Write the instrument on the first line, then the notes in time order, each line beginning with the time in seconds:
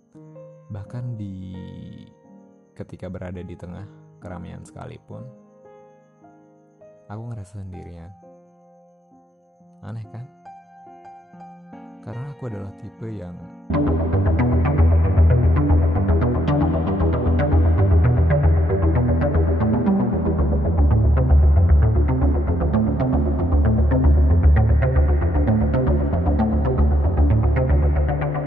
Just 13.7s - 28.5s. synth arpeggio sound
13.74 D3
13.87 E2
14.00 E2
14.13 G2
14.26 E2
14.39 B2
14.52 E2
14.65 D3
14.78 E2
14.91 E2
15.04 G2
15.17 E2
15.30 B2
15.43 E2
15.56 D3
15.69 E2
15.82 E2
15.95 G2
16.08 E2
16.21 B2
16.34 E2
16.48 D3
16.61 E2
16.74 E2
16.87 G2
17.00 E2
17.13 B2
17.26 E2
17.39 D3
17.52 E2
17.65 E2
17.78 G2
17.91 E2
18.04 B2
18.17 E2
18.30 D3
18.43 E2
18.56 E2
18.69 G2
18.82 E2
18.95 B2
19.08 E2
19.21 D3
19.34 E2
19.47 E2
19.60 A2
19.73 B2
19.86 G3
19.99 B2
20.12 E2
20.25 E2
20.38 D2
20.52 D2
20.65 F2
20.78 D2
20.91 A2
21.04 D2
21.17 C3
21.30 D2
21.43 D2
21.56 F2
21.69 D2
21.82 A2
21.95 D2
22.08 C3
22.21 D2
22.34 D2
22.47 F2
22.60 D2
22.73 A2
22.86 D2
23.00 C3
23.13 D2
23.26 D2
23.39 F2
23.52 D2
23.65 A2
23.78 D2
23.91 C3
24.04 D2
24.17 D2
24.30 F2
24.43 D2
24.56 A2
24.69 D2
24.82 C3
24.95 D2
25.08 D2
25.21 F2
25.34 D2
25.47 A2
25.61 D2
25.74 C3
25.87 D2
26.00 D2
26.13 F2
26.26 D2
26.39 A2
26.52 D2
26.65 C3
26.78 D2
26.91 D2
27.04 F2
27.17 D2
27.30 A2
27.43 D2
27.56 C3
27.69 D2
27.82 D2
27.95 D2
28.08 D3
28.21 D3
28.35 D3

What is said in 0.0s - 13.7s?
Bahkan di ketika berada di tengah keramaian sekalipun Aku ngerasa sendirian Aneh kan? Karena aku adalah tipe yang